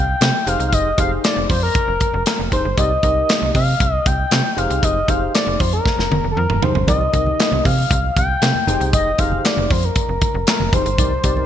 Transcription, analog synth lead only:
0.00 0.49 G5 loud
0.48 0.67 F5 loud
0.68 0.75 F5 medium
0.73 0.99 D#5 loud
1.00 1.11 F5 loud
1.24 1.48 D5 medium
1.50 1.62 C5 medium
1.63 2.23 A#4 loud
2.27 2.38 A#4 loud
2.53 2.76 C5 medium
2.79 3.51 D#5 loud
3.55 3.93 F5 loud
3.93 4.08 D#5 loud
4.07 4.59 G5 loud
4.58 4.85 F5 loud
4.84 5.11 D#5 loud
5.09 5.34 F5 loud
5.34 5.61 D5 medium
5.60 5.73 C5 medium
5.73 6.27 A#4 loud
6.31 6.39 A4 medium
6.37 6.64 A#4 loud
6.63 6.87 C5 medium
6.88 7.67 D#5 loud
7.65 8.16 F5 loud
8.17 8.89 G5 loud
8.94 9.21 D#5 loud
9.19 9.46 F5 loud
9.45 9.72 D5 medium
9.71 9.86 C5 medium
9.84 10.47 A#4 medium
10.48 10.75 A#4 medium
10.74 11.45 C5 loud

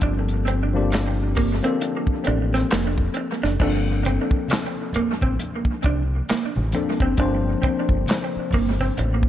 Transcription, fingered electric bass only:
0.03 1.60 G1 medium
2.08 muted fingered electric bass stroke soft
2.28 2.63 A1 medium
2.73 3.07 F1 medium
3.44 3.58 F#1 medium
3.61 4.17 G1 medium
4.32 muted fingered electric bass stroke soft
4.96 muted fingered electric bass stroke soft
5.23 5.37 A1 medium
5.85 6.20 C2 medium
6.31 muted fingered electric bass stroke soft
6.57 6.71 A1 medium
7.01 7.15 F#1 medium
7.19 7.54 G1 medium
7.90 8.04 G1 medium
8.36 muted fingered electric bass stroke soft
8.54 8.89 G1 medium
8.99 9.29 A1 medium

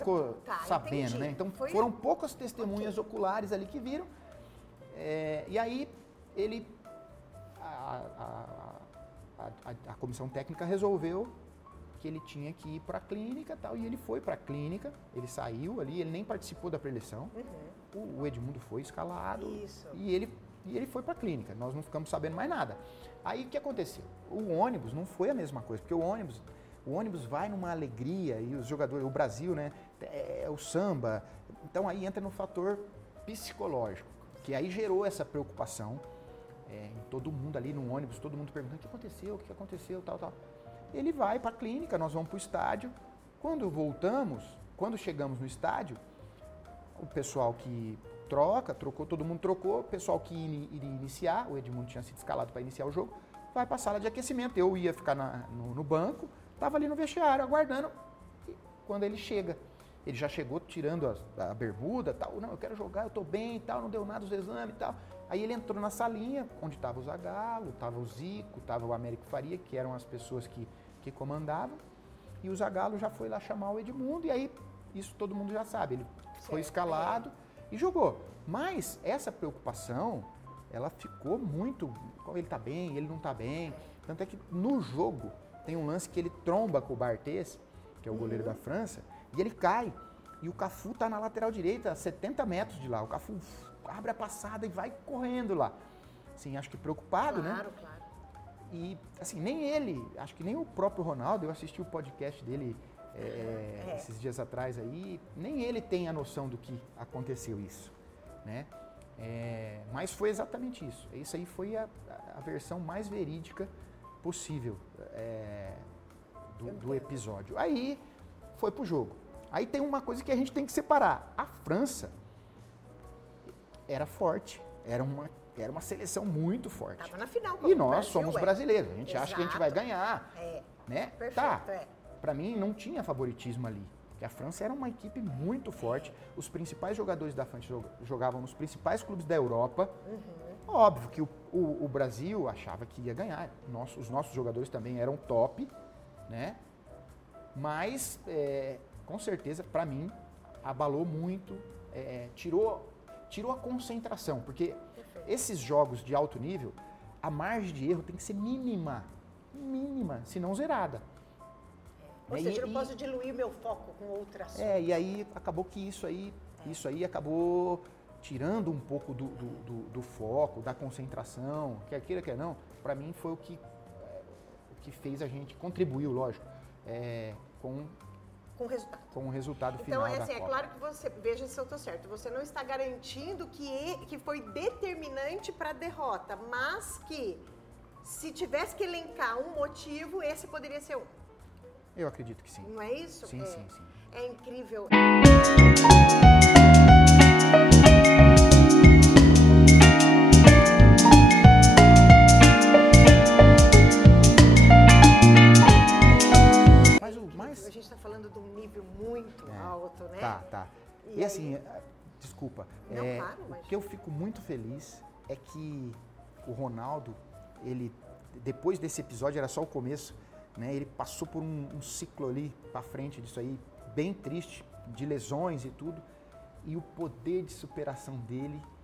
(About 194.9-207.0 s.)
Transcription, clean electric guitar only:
194.92 195.21 G#3 medium
194.92 195.22 B3 medium
194.92 195.22 D#4 medium
194.92 195.22 F#4 medium
194.92 195.22 B4 medium
195.22 197.16 C#4 medium
195.22 197.17 D#4 medium
195.22 197.17 F#4 medium
195.22 197.18 A#4 medium
195.27 197.18 D#5 loud
197.19 197.82 C#4 medium
197.19 197.82 D#4 medium
197.19 197.82 F#4 medium
197.19 197.83 A#4 medium
197.19 197.83 F#5 medium
197.83 199.77 C#4 medium
197.83 199.77 D#4 medium
197.83 199.78 F#4 medium
197.83 199.78 A#4 medium
197.88 199.79 D#5 loud
199.81 200.43 C#4 medium
199.81 200.43 D#4 medium
199.81 200.43 F#4 medium
199.81 200.44 A#4 medium
199.81 200.44 F5 medium
200.44 202.39 F3 medium
200.44 202.38 A#3 medium
200.44 202.38 D4 medium
200.44 202.39 G#4 medium
200.48 202.40 D5 loud
202.41 203.03 A#3 medium
202.41 203.04 D4 medium
202.41 203.04 F4 medium
202.41 203.04 G#4 medium
202.41 203.05 F5 medium
203.05 204.84 A#3 medium
203.05 204.85 D4 medium
203.05 204.85 F4 medium
203.05 204.86 G#4 medium
203.09 204.86 D5 loud
204.88 205.32 A#3 medium
204.88 205.32 D4 medium
204.88 205.32 F4 medium
204.88 205.33 G#4 medium
204.88 205.33 D5 medium
205.35 205.64 A#3 medium
205.35 205.65 D4 medium
205.35 205.65 F4 medium
205.35 205.65 G#4 medium
205.35 205.66 D5 medium
205.66 206.98 B3 medium
205.66 206.98 D#4 medium
205.66 206.98 F#4 medium
205.66 206.98 G#4 medium
205.71 206.98 D#5 loud

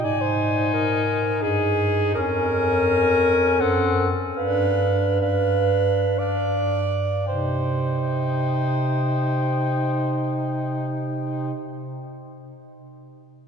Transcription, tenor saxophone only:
0.02 1.40 D#4 soft
1.42 2.17 D#4 soft
2.16 3.62 C#4 medium
3.61 4.10 C4 medium
4.37 5.18 D4 medium
5.22 6.17 D4 soft
6.18 6.79 D4 soft
7.28 11.53 D#4 soft

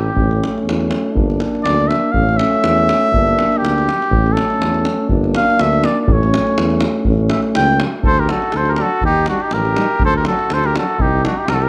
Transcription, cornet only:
0.00 0.62 G4 medium
1.63 1.90 D5 loud
1.88 2.13 E5 medium
2.12 2.38 F5 loud
2.37 3.59 E5 loud
3.58 4.34 G4 loud
4.33 5.09 A4 medium
5.37 5.63 F5 loud
5.61 5.87 E5 loud
5.86 6.01 D5 medium
6.01 6.14 D5 medium
6.13 6.85 C#5 medium
7.30 7.41 E5 medium
7.56 7.79 G5 loud
8.07 8.21 C5 loud
8.20 8.32 A#4 medium
8.31 8.58 A4 medium
8.57 8.70 C5 loud
8.69 8.73 A#4 medium
8.69 8.76 C5 medium
8.74 8.83 A#4 medium
8.81 9.05 A4 medium
9.06 9.28 G4 loud
9.29 9.43 F#4 medium
9.42 9.55 G4 medium
9.53 10.02 A#4 loud
10.05 10.16 C5 loud
10.17 10.27 A#4 medium
10.27 10.55 A4 medium
10.54 10.67 C5 medium
10.66 10.76 A#4 medium
10.78 11.03 A4 medium
11.02 11.25 G4 loud
11.26 11.39 F#4 medium
11.38 11.51 G4 medium
11.49 11.56 A#4 loud
11.54 11.65 A4 medium
11.64 11.69 A#4 medium

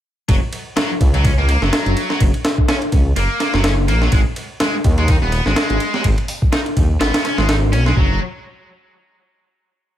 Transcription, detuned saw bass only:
0.29 0.40 F#1 loud
1.00 1.34 C#2 loud
1.38 1.57 C#2 loud
1.62 1.70 F#1 medium
1.86 1.95 F#1 medium
2.20 2.31 F#1 loud
2.92 3.12 C#2 loud
3.16 3.27 F#1 loud
3.54 3.90 F#1 loud
3.88 4.08 A#1 medium
4.12 4.23 G#1 loud
4.84 5.18 D#2 loud
5.22 5.41 D#1 loud
5.46 5.55 G#1 medium
5.70 5.79 G#1 medium
6.05 6.16 G#1 loud
6.77 6.97 D#2 loud
7.00 7.11 G#1 loud
7.38 7.74 G#1 loud
7.73 7.93 B1 medium
7.97 8.19 F#1 loud

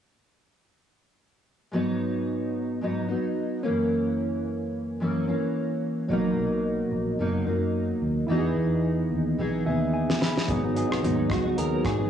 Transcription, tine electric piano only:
6.08 8.24 F#3 medium
6.08 8.25 B3 medium
6.08 8.26 D#4 medium
6.13 8.27 A#4 medium
8.27 10.44 B3 medium
8.27 10.45 D#4 medium
8.27 10.43 E4 medium
8.31 8.38 F#4 medium
8.38 10.49 G#4 medium
9.66 9.91 E5 medium
9.93 10.19 G#5 medium
10.21 10.47 B5 medium
10.47 10.68 F#3 medium
10.47 10.69 B3 medium
10.47 10.69 D#4 medium
10.47 10.70 G#4 medium
10.75 11.35 F#3 medium
10.75 11.36 B3 medium
10.75 11.36 D#4 medium
10.75 11.37 G#4 medium
11.56 12.09 F#3 medium
11.56 12.09 B3 medium
11.56 12.09 D#4 medium
11.56 12.09 G#4 medium

